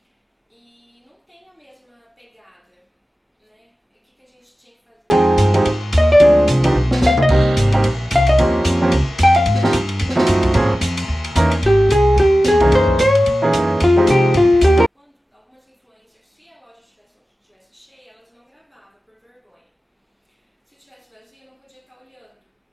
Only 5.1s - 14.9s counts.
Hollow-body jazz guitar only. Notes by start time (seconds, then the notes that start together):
Already playing: G#4
5.98 D#5
6.12 D5
7.07 F5
7.22 D#5
8.16 F5
8.29 D#5
9.23 G5
9.36 F5
11.66 G4
11.92 G#4
12.20 G4
12.48 G#4
12.75 C5
13.00 C#5
13.84 F4
14.11 G4
14.37 F4
14.64 G4
14.80 A#4